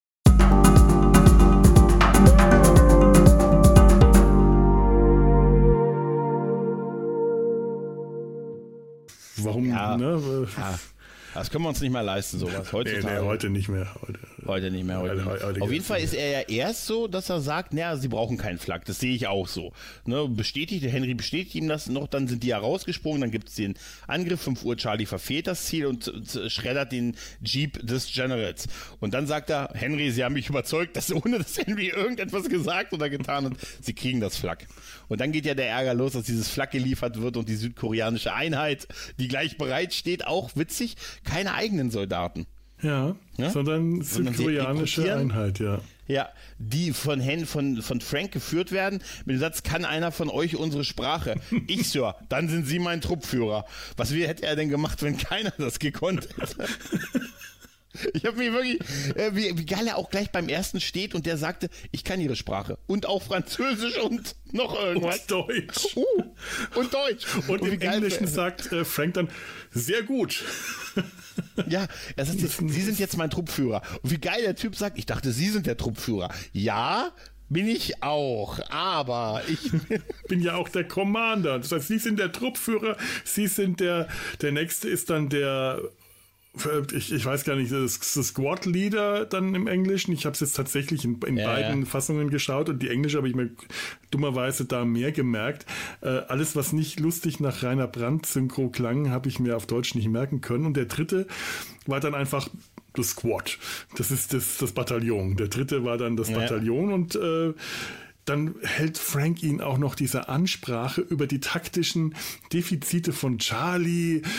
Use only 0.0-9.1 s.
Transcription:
0.26 G1 D3 G3 A#3 F4, kick, shaker
0.39 G3, djembe slap, djembe tone, shaker
0.51 A#3 D4 F4 G4, muted conga
0.64 G3, djembe tone, low conga, shaker
0.76 kick, shaker
0.89 A#3 D4 F4 G4, muted conga, djembe tone, low conga, shaker
1.14 G3, djembe tone, low conga, shaker
1.26 F3, kick, muted conga, djembe bass, shaker
1.39 G3 A#3 D4 F4 G4, djembe tone, djembe bass, shaker
1.64 kick, muted conga, djembe tone, high conga, low conga, shaker
1.76 A#3 D4 F4 G4, kick, shaker
1.89 djembe tone, shaker
2.01 djembe slap, muted conga, high conga
2.14 G3 A#3 D4 F4 G4, high conga, djembe tone, shaker
2.26 F3 G4 D5, kick, shaker
2.39 G3, djembe slap, djembe tone, shaker
2.51 A#3 D4 F4 G4, muted conga, djembe bass
2.64 F3 C5, djembe tone, low conga, shaker
2.76 D4 C5, kick, shaker
2.89 A#3 D4 F4 G4, muted conga, djembe tone, low conga, shaker
3.01 G3, high conga
3.14 G3, djembe tone, low conga, shaker
3.26 D5, kick, muted conga, high conga, shaker
3.39 A#3 D4 F4 G4, djembe tone, shaker
3.52 low conga
3.64 kick, muted conga, high conga, djembe tone, shaker
3.76 G3 A#3 D4 F4 G4, kick, shaker
3.89 djembe tone, high conga, shaker
4.01 G1 D3 G3 A#3 D4 F4 G4 A#4, kick, muted conga
4.14 djembe slap, high conga, djembe tone, shaker

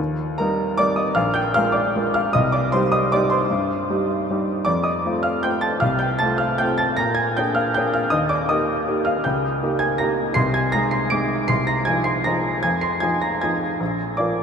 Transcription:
0.00 D#2
0.38 G3 D#4 A#4 A#5
0.78 G3 D#4 A#4 D5 D6
0.96 D#5 D#6
1.15 A#1 F5 F6
1.34 G5 G6
1.54 G#3 F4 A#4 F5 F6
1.72 D5 D6
1.96 G#3 F4 A#4
2.14 F5 F6
2.33 C2 D#5 D#6
2.52 D5 D6
2.72 G3 D#4 G4 C5 C6
2.92 D#5 D#6
3.12 G3 D#4 G4 D5 D6
3.30 C5 C6
3.51 G2
3.90 G3 D#4 G4
4.31 G3 D#4 G4
4.65 F2 D5 D6
4.84 D#5 D#6
5.06 A3 C4 F4
5.23 F5 F6
5.43 A3 C4 F4 G5 G6
5.61 A5 A6
5.80 C2 F5 F6
5.99 G5 G6
6.19 A3 C4 F4 A5 A6
6.38 F5 F6
6.58 A3 C4 F4 G5 G6
6.78 A5 A6
6.97 A#2 A#5 A#6
7.15 G#5 G#6
7.37 A#3 D4 G#4 G5 G6
7.55 F5 F6
7.74 A#3 D4 G#4 G5 G6
7.94 F5 F6
8.10 D#2 D#5 D#6
8.29 D5 D6
8.49 A#3 D#4 G4 D#5 D#6
8.88 A#3 D#4 G4
9.05 F5 F6
9.24 C#2 G5 G6
9.63 A#3 D#4 G4
9.79 G#5 G#6
9.98 A#3 D#4 G4 A#5 A#6
10.34 C2 C6 C7
10.54 G#5 G#6
10.72 G#3 D#4 G#4 A#5 A#6
10.91 C6 C7
11.10 G#3 D#4 G#4 D6 D7
11.48 C2 C6 C7
11.67 A#5 A#6
11.85 F3 D#4 G#4 G#5 G#6
12.04 C6 C7
12.24 F3 D#4 G#4 A#5 A#6
12.63 F2 G#5 G#6
12.81 C6 C7
13.00 F3 D#4 G#4 G#5 G#6
13.22 A#5 A#6
13.41 F3 D#4 G#4 G#5 G#6
13.81 A#1
14.17 F3 F4 A#4 D5 D6

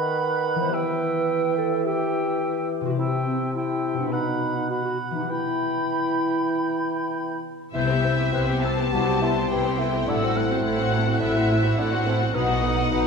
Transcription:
Already playing: D#3 B3 F#4 B4 F#5 B5
0.55 E3
0.60 B3 C5
0.64 E4
0.69 G4 B4
0.73 E3 E5 G5
1.58 A4
1.85 G4 E5 G5
2.81 C3
2.85 C4 F#4
2.90 E4
2.94 G4
2.99 C3 E4 E5 G5
3.26 C4
3.55 E4 E5 G5
3.94 B2
3.98 B3 D4
4.03 F#4
4.07 B4
4.12 B2 D#4 F#5 B5
4.56 D#4
4.70 F#4 F#5 B5
4.85 F#4
5.11 E3
5.16 B3 D#4
5.20 G4
5.24 B4
5.30 E3 E4 G5 B5
7.74 C2 C3 B3 E4 G4 B4 C5 E5 G6
7.88 B3 C4 G4 C5
8.03 B3 E4 B4 C5
8.18 B3 C4 G4 C5
8.32 C2 C3 B3 E4 G4 B4 C5 F#6
8.48 B3 C4 G4 C5
8.63 B3 E4 G4 B4 C5 A5 E6
8.78 B3 C4 G4 C5
8.92 C2 C3 G3 B3 E4 F#4 B4 C5 D6
9.07 B3 C4 G4 C5
9.22 B3 E4 B4 C5 C6
9.36 B3 C4 G4 C5
9.50 C2 C3 B3 E4 G4 B4 C5 G5
9.65 B3 C4 G4 C5
9.79 B3 E4 G4 A4 B4 C5
9.94 B3 C4 G4 C5
10.08 A1 A2 A3 C4 D4 E4 A4 F#5 E6
10.22 C4 F#4 C5
10.36 A3 C4 E4 A4 F#6
10.50 C4 F#4 C5
10.64 A1 A2 A3 E4 A4 C5 F#5
10.79 C4 F#4 C5
10.93 A3 E4 F#4 A4
11.07 C4 F#4 C5
11.21 A1 A2 A3 E4 A4 E5
11.35 C4 F#4 C5
11.49 A3 E4 A4
11.64 C4 F#4 C5
11.77 A1 A2 A3 D4 E4 A4 C5 D5 F#5 F#6
11.92 C4 F#4 C5
12.06 A3 C4 E4 F#4 A4 C5
12.21 C4 F#4 C5
12.34 B1 B2 F#3 B3 D#4 B4 F#5 D#6
12.49 B3 F#4 D#5
12.62 F#3 D#4 A4 B4
12.77 B3 F#4 D#5
12.91 B1 B2 F#3 D#4 B4 D#6

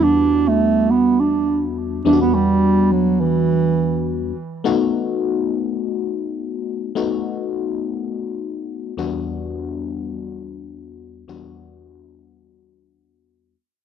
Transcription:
Already playing: E2 G3 B3 D4 F#4
0.04 D4
0.48 A3
0.91 B3
1.20 D4
2.05 E2 G3 B3 D4 E4
2.13 F#4
2.21 B3
2.34 G3
2.92 F#3
3.21 E3
4.64 A3 B3 D#4 F#4
6.95 A3 B3 D#4 F#4
8.97 E2 G3 B3 D4 F#4
11.28 E2 G3 B3 D4 F#4

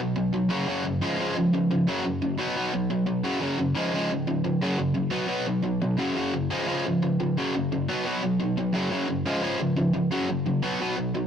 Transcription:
0.00 B2 F#3
0.16 B2 F#3
0.33 B2 F#3
0.49 F#2 C#3 F#3
0.68 F#2 C#3 F#3
0.85 F#2 C#3
1.02 C#3 F3 G#3
1.19 C#3 F3 G#3
1.36 C#3 F3
1.53 C#3 F3
1.71 C#3 F3
1.88 F#2 C#3 F#3
2.05 F#2 C#3
2.22 F#2 C#3
2.38 B2 F#3 B3
2.56 B2 F#3 B3
2.74 B2 F#3
2.90 B2 F#3
3.06 B2 F#3
3.24 F#2 C#3 F#3
3.40 F#2 C#3 F#3
3.58 F#2 C#3
3.75 C#3 F3 G#3
3.93 C#3 F3 G#3
4.11 C#3 F3
4.27 C#3 F3
4.44 C#3 F3
4.62 F#2 C#3 F#3
4.79 F#2 C#3
4.95 F#2 C#3
5.11 B2 F#3 B3
5.27 B2 F#3 B3
5.47 B2 F#3
5.63 B2 F#3
5.82 B2 F#3
5.97 F#2 C#3 F#3
6.16 F#2 C#3 F#3
6.34 F#2 C#3
6.50 C#3 F3 G#3
6.67 C#3 F3 G#3
6.85 C#3 F3
7.02 C#3 F3
7.20 C#3 F3
7.37 F#2 C#3 F#3
7.55 F#2 C#3
7.72 F#2 C#3
7.89 B2 F#3 B3
8.05 B2 F#3 B3
8.23 B2 F#3
8.40 B2 F#3
8.57 B2 F#3
8.73 F#2 C#3 F#3
8.91 F#2 C#3 F#3
9.09 F#2 C#3
9.26 C#3 F3 G#3
9.42 C#3 F3 G#3
9.60 C#3 F3
9.77 C#3 F3
9.94 C#3 F3
10.11 F#2 C#3 F#3
10.29 F#2 C#3
10.46 F#2 C#3
10.63 B2 F#3 B3
10.80 B2 F#3 B3
10.97 B2 F#3
11.15 B2 F#3

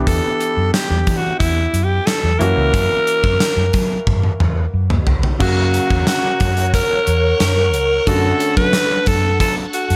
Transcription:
Already playing: E3 B3 D4 G4
0.07 E2 A4, kick, closed hi-hat
0.40 closed hi-hat
0.57 F#2
0.73 G4, snare, closed hi-hat
0.90 E2
1.07 E3, kick, closed hi-hat
1.17 F#4
1.39 E2 E4, kick, closed hi-hat
1.73 F#2, closed hi-hat
1.84 G4
2.06 A4, snare, closed hi-hat
2.23 E2
2.39 F#2 E3 A#3 C#4 F#4 A#4, closed hi-hat
2.57 C#2
2.74 F#2, kick, closed hi-hat
3.07 closed hi-hat
3.24 F#2, kick
3.40 snare, closed hi-hat
3.57 F#2
3.73 F#3, kick, closed hi-hat
4.07 F#2, kick, high tom
4.24 high tom
4.40 E2, mid tom
4.74 F#2
4.90 mid tom
5.07 C#2, floor tom
5.23 floor tom
5.39 F#2 C#3 F#3 A#3 F#4 A#4 C#5 F#5 C#6, kick, crash
5.74 closed hi-hat
5.90 E2, kick
6.07 F#4, snare, closed hi-hat
6.40 F#2, kick, closed hi-hat
6.57 closed hi-hat
6.74 A#4, kick, closed hi-hat
7.07 E2, closed hi-hat
7.40 F#2 A#4, snare, closed hi-hat
7.74 C#2, closed hi-hat
8.07 F#2 D3 A3 C#4 F#4 A4, kick, closed hi-hat
8.40 closed hi-hat
8.57 F#3 B4, kick
8.73 snare, closed hi-hat
9.06 F#2 A4, kick, closed hi-hat
9.40 F#3 A4, kick, closed hi-hat
9.73 F#4, closed hi-hat
9.90 F#2, closed hi-hat

